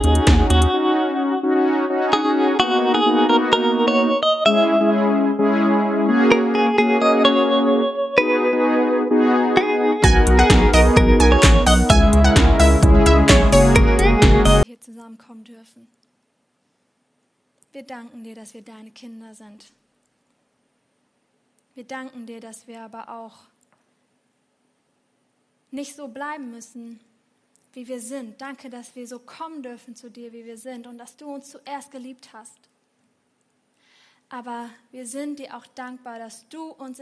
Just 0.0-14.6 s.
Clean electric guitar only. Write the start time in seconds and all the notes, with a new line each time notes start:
Already playing: G#4
0.50 F#4
2.13 G#4
2.60 F#4
2.95 G#4
3.29 A#4
3.53 A#4
3.88 C#5
4.23 D#5
4.46 E5
6.32 A#4
6.55 G#4
6.78 G#4
7.02 D#5
7.25 C#5
8.18 B4
9.57 G#4
10.04 F#4
10.39 G#4
10.74 A#4
10.97 A#4
11.32 C#5
11.67 D#5
11.90 E5
13.76 A#4
13.99 G#4
14.45 D#5